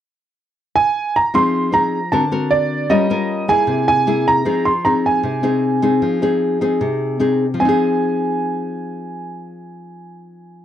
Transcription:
0.76 G#5
1.16 A#5
1.34 F3 C4 D#4 G#4 C6
1.72 C4 D#4 G#4 A#5
2.12 D3 C4 F#4 A#4 A5
2.31 C4 F#4 A#4
2.51 D5
2.89 G3 C#4 F4 A#4 D#5
3.10 C#4 F4 A#4
3.48 A#3 E4 G#4 G#5
3.67 C3
3.88 G#5
4.07 A#3 E4 G#4
4.28 A#5
4.45 F3 C4 D#4 G#4
4.65 C6
4.85 C4 D#4 G#4 A#5
5.06 G#5
5.23 C3
5.43 C4 D#4 G#4
5.82 C4 D#4 G#4
6.02 F3
6.22 C4 D#4 G#4
6.61 C4 D#4 G#4
6.81 C3
7.20 C4 D#4 G#4
7.54 F3
7.60 C4 G#5
7.65 D#4 G#4

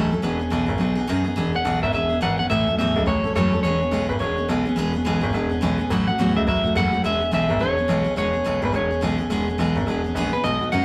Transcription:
Already playing: A2 E3 F#3 A3 C#4
0.11 D1 F#3 A3 C#4 A4
0.22 E1 E3 B3 C#4 G#4
0.39 E1 B3 C#4 G#4
0.50 B1 E3 B3 C#4 G#4
0.66 G#1 B3 C#4 G#4
0.78 B1 F#3 B3 D#4 G#4
0.95 B1 B3 D#4 G#4
1.07 F#2 B2 F#3 B3 D#4 G#4
1.24 F#2 B3 D#4 G#4
1.36 E1 E3 B3 C#4 G#4
1.53 E1 B3 C#4 G#4 F#5
1.65 B1 E3 B3 C#4 G#4
1.81 G#1 B3 C#4 G#4 E5
1.92 E1 E3 B3 C#4 G#4 E5
2.09 E1 B3 C#4 G#4
2.21 G#1 E3 B3 C#4 G#4 F#5
2.38 G#1 B3 C#4 G#4 F#5
2.50 A1 A2 E3 F#3 A3 C#4 A4 E5
2.67 A1 F#3 A3 C#4 A4
2.78 E2 A2 E3 F#3 A3 C#4 A4 E5
2.96 C#2 F#3 A3 C#4 A4
3.06 A1 F#3 A3 C#4 A4 C#5
3.24 A1 F#3 A3 C#4 A4
3.35 F#1 A2 E3 F#3 A3 C#4 A4 C#5
3.52 F#1 F#3 A3 C#4 A4
3.63 E1 E3 G#3 B3 C#4 G#4 C#5
3.79 E1 B3 C#4 G#4
3.91 B1 E3 G#3 B3 C#4 G#4
4.09 G#1 B3 C#4 G#4 B4
4.19 E1 G#3 B3 C#4 G#4 C#5
4.37 E1 B3 C#4 G#4
4.48 B1 E3 G#3 B3 C#4 G#4
4.65 B1 B3 C#4 G#4
4.76 E1 E3 G#3 B3 C#4 G#4
4.93 E1 B3 C#4 G#4
5.05 B1 E3 G#3 B3 C#4 G#4
5.21 G#1 B3 C#4 G#4
5.33 E1 G#3 B3 C#4 G#4
5.49 E1 B3 C#4 G#4
5.61 B1 E3 G#3 B3 C#4 G#4
5.78 B1 B3 C#4 G#4
5.90 A1 A2 E3 F#3 A3 C#4 F#4
6.07 A1 F#3 A3 C#4 F#4 F#5
6.18 E2 A2 E3 F#3 A3 C#4 F#4
6.35 C#2 F#3 A3 C#4 F#4 E5
6.47 A1 F#3 A3 C#4 F#4 E5
6.64 A1 F#3 A3 C#4 F#4
6.75 F#1 A2 E3 F#3 A3 C#4 F#4 F#5
6.92 F#1 F#3 A3 C#4 F#4
7.04 E1 E3 G#3 B3 C#4 G#4 E5
7.20 E1 B3 C#4 G#4
7.31 B1 E3 G#3 B3 C#4 G#4 E5
7.49 G#1 B3 C#4 G#4
7.59 E1 G#3 B3 C#4 G#4 C#5
7.77 E1 B3 C#4 G#4
7.88 B1 E3 G#3 B3 C#4 G#4
8.04 B1 B3 C#4 G#4
8.16 E1 E3 G#3 B3 C#4 G#4 C#5
8.33 E1 B3 C#4 G#4
8.44 B1 E3 G#3 B3 C#4 G#4
8.62 G#1 B3 C#4 G#4 B4
8.72 E1 G#3 B3 C#4 G#4 C#5
8.91 E1 B3 C#4 G#4
9.01 B1 E3 G#3 B3 C#4 G#4
9.18 B1 B3 C#4 G#4
9.30 E1 E3 G#3 B3 C#4 G#4
9.47 E1 B3 C#4 G#4
9.58 B1 E3 G#3 B3 C#4 G#4
9.75 G#1 B3 C#4 G#4
9.87 E1 G#3 B3 C#4 G#4
10.04 E1 B3 C#4 G#4
10.15 A#1 E3 G#3 B3 C#4 G#4
10.32 A#1 B3 C#4 G#4 B4
10.43 B1 B2 G#3 B3 D#4 F#4 D#5
10.61 B1 B3 D#4 F#4
10.72 F#2 B2 G#3 B3 D#4 F#4 F#5

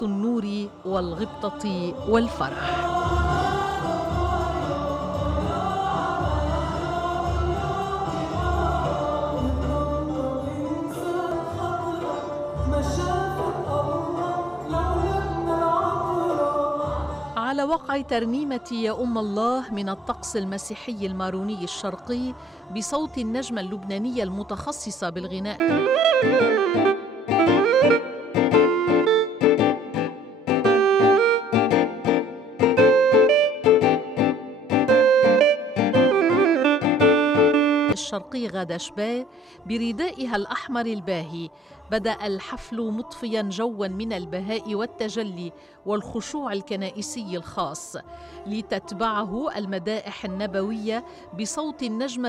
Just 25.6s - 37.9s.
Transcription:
25.60 E4
25.68 E3 C4 D4, muted nylon-string guitar stroke
25.78 G4
25.87 C5
25.96 E5
26.04 E5
26.13 C5
26.22 E3 C4 D4 G4 A4
26.32 C5
26.39 A#3 D4 G4 A#4
26.49 A4
26.58 G4
26.66 F4
26.74 A#3 D4 E4 G4
26.85 G4
27.28 A#3 D4 G4
27.39 E4
27.46 F3 C4 D4 F4 A#4
27.57 G4
27.65 A#4
27.73 C5
27.81 F3 C4 D4 A#4 D5
27.90 A#4
28.34 F3 C4 D4 A#4
28.51 F3 C4 D4 F4 A4
28.87 F3 C4 D4 A4
29.06 A4
29.41 F3 C4 D4 A4
29.58 E3 C4 D4 G4
29.94 E3 C4 D4 G4
30.47 E3 C4 D4 G4
30.64 A#3 D4 G4
30.99 A#3 D4 G4
31.18 A#4
31.52 A#3 D4 G4
31.71 F3 C4 D4 A#4
32.05 F3 C4 D4 A#4
32.59 F3 C4 D4 A#4
32.77 F3 C4 D4 A4 C5
33.12 F3 C4 D4 A4
33.29 D5
33.64 F3 C4 D4 A4
33.81 E3 C4 D4 G4
34.17 E3 C4 D4 G4
34.70 E3 C4 D4 G4
34.88 A#3 D4 C5, muted nylon-string guitar stroke
35.23 G3 A#3 D4
35.40 D5
35.76 G3 A#3 D4
35.93 F3 C4 D4 C5
36.12 G4
36.21 E4
36.29 F3 C4 D4 F4
36.37 G4
36.45 E4
36.56 C4
36.64 D4
36.81 F3 C4 D4
37.00 F3 C4 D4 A4
37.34 F3 C4 D4 A4
37.53 D4
37.88 F3 C4

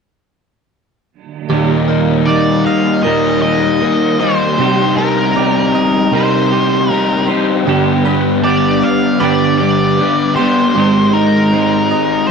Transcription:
1.50 D#2 A#2 D#3 G3 A#3 D#4 G4
1.88 D#3 G3 A#3 D#4 A#4
2.26 D#3 G3 A#3 D#4 D5
2.66 D#5 F5
3.03 D#2 A#2 D#3 G3 A#3 D#4 A#4 D#5
3.42 D#3 G3 A#3 D#4 G4 D#5
3.82 D#3 G3 A#3 D#4 A#4
4.20 D#3 G3 A#3 D#4 C5
4.58 C3 G3 C4 D#4 G4
4.97 C4 D#4 G4 A#4
5.36 G3 C4 D#4 G4 D5
5.75 D#5
6.12 C3 G3 C4 D#4 G4 A#4 C5
6.51 C4 D#4 G4
6.89 G3 C4 D#4 G4 A#4
7.28 C4 D#4 G4 C5
7.66 G2 D3 G3 B3 D4 G4
8.05 G3 B3 D4 G4 B4
8.42 G3 B3 D4 G4 D5
8.82 D5 F5
9.20 G2 D3 G3 B3 D4 G4 B4 D5
9.58 B3 D4 G4 D5
9.63 G3
9.97 G3 B3 D4 B4
10.01 G4
10.36 B3 D4 G4 C5 C6
10.40 G3
10.75 G#2 D#3 G#3 C4 D#4 G4
11.13 G#3 C4 D#4 A#4
11.52 D#3 G#3 C4 D#4 C5
11.91 D#5
12.27 C5

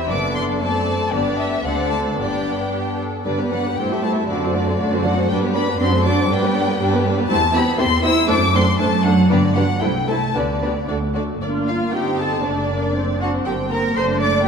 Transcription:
Already playing: C4 E4 E5
0.10 F#1 F#2 B3 D4 A4 D5 D6
0.35 C6
0.61 A3 C4 A4 D5 A5
1.12 G1 G2 B3 D4 G4 D5
1.38 E5
1.64 D2 C4 D4 A4 D5 F#5
1.91 A5
2.17 G1 G2 B3 D4 G4 D5 G5
2.72 G4
3.00 A4
3.24 G2 D3 G3 D4 B4 D5
3.38 B3 G4 B4
3.50 F#3 G3 D4 B4 D5 F#5
3.63 B3 G4 B4
3.77 G2 G3 A3 E4 G4 C5 G5
3.90 C4 G4 A4 E5
4.02 A3 E4 G4 C5 A5
4.15 C4 G4 A4 E5
4.28 F#2 D3 A3 D4 F#4 D5
4.41 C4 F#4 A4 C5
4.54 A3 D4 F#4 D5
4.66 C4 F#4 A4 C5
4.78 F#2 A3 D4 F#4 D5
4.91 C4 F#4 A4 C5
5.03 F#3 A3 D4 F#4 D5 F#5
5.16 C4 F#4 A4 C5
5.28 G2 G3 D4 B4 D5 G5
5.41 B3 G4 B4
5.53 G3 B3 D4 B4 D5 B5
5.65 B3 B4
5.69 G4
5.79 F#2 F#3 C4 D4 F#4 D5 C6
5.91 A3 C4 A4 C5
6.04 F#3 D4 F#4 D5 D6
6.16 A3 C4
6.20 A4 C5
6.29 G2 G3 D4 D5 G5
6.33 B4
6.41 B3
6.45 G4 B4
6.53 G3 D4 B4 D5
6.66 B3 B4
6.71 G4
6.79 G2 G3 D4 B4 D5
6.91 B3
6.96 G4 B4
7.03 G3 D4
7.07 B4 D5
7.17 B3 G4 B4
7.28 E2 A3 C4 E4 G4 C5 A5
7.53 B3 C4 E4 G4 C5 B5
7.78 E2 C4 E4 G4 C5 C6
8.03 C4 E4 G4 C5 E6
8.28 F#2 A3 D4 A4 C5 D6
8.53 A3 C4 D4 A4 C5 C6
8.79 F#2 A3 D4 A4 C5 A5
9.04 F#3 A3 D4 A4 C5 F#5
9.30 G2 D3 B3 D4 G4 B4 D5
9.55 F#3 B3 D4 G4 B4 F#5
9.81 C2 G3 A3 E4 A4 C5 G5
10.08 A3 E4 A4 C5 A5
10.34 D2 D3 B3 D4 G4 B4 D5
10.62 B3 D4 G4 B4
10.88 D2 A3 D4 F#4 D5
11.14 A3 D4 F#4 D5
11.41 G1 A#3 D4 F4 D5
11.67 F4 F5
11.92 C4 D#4 G4 G5
12.18 A4 A5
12.43 F#1 A3 D4 D5
12.69 A#3
12.94 C4
13.20 D4 F#4 F#5
13.45 G1 A#3 G4 G5
13.70 A#4 A#5
13.95 F#1 A3 D4 C5 C6
14.21 D5 D6

